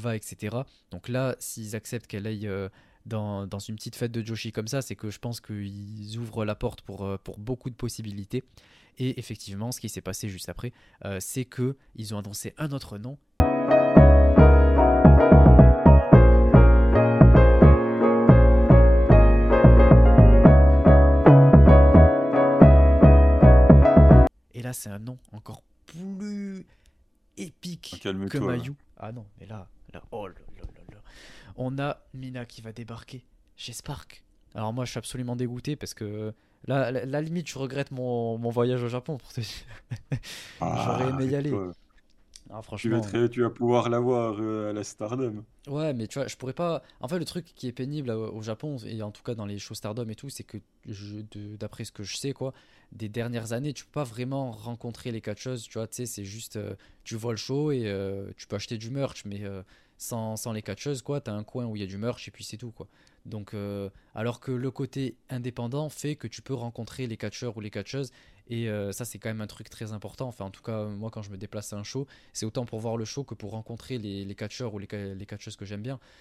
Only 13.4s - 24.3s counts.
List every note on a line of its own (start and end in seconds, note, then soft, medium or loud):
13.40 13.68 C#3 medium
13.40 13.69 B3 medium
13.40 13.70 D#4 medium
13.40 13.70 E4 medium
13.40 13.98 C#5 loud
13.40 13.71 D#5 medium
13.40 15.32 E5 medium
13.68 13.91 C#3 medium
13.68 13.91 B3 medium
13.68 13.91 D#4 medium
13.68 13.92 E4 medium
13.68 13.92 D#5 loud
13.95 14.32 C#2 loud
13.95 14.29 C#3 medium
13.95 14.29 B3 medium
13.95 14.29 D#4 medium
13.95 14.30 E4 medium
13.95 14.30 C#5 loud
14.36 14.79 C#2 medium
14.36 14.69 C#3 medium
14.36 14.70 B3 medium
14.36 14.70 D#4 medium
14.36 14.70 E4 medium
14.36 14.71 A#4 loud
14.76 15.01 B1 medium
14.76 15.10 C#3 medium
14.76 15.10 B3 medium
14.76 15.10 D#4 medium
14.76 15.11 E4 medium
14.76 15.11 F#4 medium
14.76 15.03 A#5 medium
15.05 15.17 C#2 loud
15.05 15.30 G#5 medium
15.17 15.39 C#3 medium
15.17 15.40 B3 medium
15.17 15.40 D#4 medium
15.17 15.41 E4 medium
15.17 15.32 A#4 medium
15.32 15.44 C#2 medium
15.32 15.45 G#4 medium
15.32 15.45 E5 medium
15.32 15.44 F#5 medium
15.46 15.57 B1 medium
15.46 15.58 A#4 medium
15.46 15.58 F#5 medium
15.59 15.71 B1 loud
15.59 15.85 B4 medium
15.59 15.84 E5 medium
15.59 15.84 G#5 medium
15.86 15.98 C#2 medium
15.86 15.99 C#5 medium
15.86 16.11 D#5 medium
15.86 15.99 A#5 medium
16.00 16.26 B4 medium
16.00 16.26 G#5 medium
16.11 16.49 A#1 loud
16.11 16.45 A#2 medium
16.11 16.45 A#3 medium
16.11 16.45 C#4 medium
16.11 16.46 G#4 medium
16.11 16.46 C5 loud
16.53 16.95 A#1 loud
16.53 16.85 A#2 medium
16.53 16.86 A#3 medium
16.53 16.86 C#4 medium
16.53 16.86 G#4 medium
16.53 16.87 A#4 medium
16.92 17.26 A#2 medium
16.92 17.17 A#2 medium
16.92 17.26 A#3 medium
16.92 17.27 C#4 medium
16.92 17.27 G#4 medium
16.92 17.27 D#5 medium
17.21 17.33 A#1 loud
17.34 17.58 A#1 medium
17.34 17.56 A#2 medium
17.34 17.56 A#3 medium
17.34 17.56 C#4 medium
17.34 17.57 G#4 medium
17.34 17.57 C5 loud
17.61 17.73 C#2 medium
17.61 17.93 A#2 medium
17.61 17.94 A#3 medium
17.61 17.94 C#4 medium
17.61 17.95 G#4 medium
17.61 17.95 C#5 medium
18.01 18.23 A#2 medium
18.01 18.23 A#3 medium
18.01 18.24 C#4 medium
18.01 18.24 G#4 medium
18.01 18.25 C#5 medium
18.28 18.65 A#1 loud
18.28 18.61 A#2 medium
18.28 18.61 A#3 medium
18.28 18.62 C#4 medium
18.28 18.62 G#4 medium
18.28 18.62 C5 medium
18.69 19.05 A#1 loud
18.69 19.02 A#2 medium
18.69 19.02 A#3 medium
18.69 19.02 C#4 medium
18.69 19.03 G#4 medium
18.69 19.03 C#5 medium
19.09 19.57 G#1 medium
19.09 19.42 A#2 medium
19.09 19.42 A#3 medium
19.09 19.43 C#4 medium
19.09 19.43 G#4 medium
19.09 19.43 D#5 medium
19.50 19.72 A#2 medium
19.50 19.72 A#3 medium
19.50 19.73 C#4 medium
19.50 19.73 G#4 medium
19.50 19.73 C5 loud
19.64 19.88 A#1 medium
19.77 20.10 A#2 medium
19.77 20.10 A#3 medium
19.77 20.10 C#4 medium
19.77 19.92 G#4 medium
19.77 19.90 C5 loud
19.91 20.15 A#1 medium
19.91 20.05 C5 medium
19.91 20.05 G#5 medium
20.05 20.18 G#4 medium
20.05 20.18 F5 medium
20.18 20.42 G#1 medium
20.18 20.32 G4 medium
20.18 20.32 D#5 medium
20.32 20.58 F4 medium
20.32 20.45 C#5 medium
20.44 20.81 C#2 loud
20.44 20.77 C#3 medium
20.44 20.78 B3 medium
20.44 20.78 D#4 medium
20.44 20.78 E4 medium
20.44 20.79 C#5 loud
20.85 21.21 C#2 medium
20.85 21.18 C#3 medium
20.85 21.18 B3 medium
20.85 21.19 D#4 medium
20.85 21.19 E4 medium
20.85 21.19 C#5 medium
21.25 21.58 C#3 medium
21.25 21.50 C#3 loud
21.25 21.59 B3 medium
21.25 21.59 D#4 medium
21.25 21.59 E4 medium
21.25 21.60 B4 medium
21.53 21.66 C#2 loud
21.66 21.91 C#2 medium
21.66 21.88 C#3 medium
21.66 21.88 B3 medium
21.66 21.89 D#4 medium
21.66 21.89 E4 medium
21.66 21.90 C#5 loud
21.93 22.06 D#2 medium
21.93 22.26 C#3 medium
21.93 22.26 B3 medium
21.93 22.27 D#4 medium
21.93 22.27 E4 medium
21.93 22.27 C#5 medium
22.33 22.56 C#3 medium
22.33 22.56 B3 medium
22.33 22.56 D#4 medium
22.33 22.57 E4 medium
22.33 22.57 C#5 medium
22.60 22.97 C#2 loud
22.60 22.93 C#3 medium
22.60 22.94 B3 medium
22.60 22.94 E4 medium
22.60 22.94 D#5 medium
22.60 22.95 E5 medium
23.01 23.37 C#2 loud
23.01 23.34 C#3 medium
23.01 23.34 B3 medium
23.01 23.35 D#4 medium
23.01 23.35 E4 medium
23.01 23.35 D#5 medium
23.41 23.66 B1 medium
23.41 23.74 C#3 medium
23.41 23.75 B3 medium
23.41 23.75 D#4 medium
23.41 23.76 E4 medium
23.41 23.76 C#5 medium
23.70 23.82 C#2 loud
23.82 24.04 C#3 medium
23.82 24.05 B3 medium
23.82 24.05 D#4 medium
23.82 24.05 E4 medium
23.82 24.06 E5 loud
23.97 24.09 C#2 medium
24.09 24.22 B1 loud
24.09 24.27 C#3 medium
24.09 24.27 B3 medium
24.09 24.27 D#4 medium
24.09 24.27 E4 medium
24.09 24.27 F#4 medium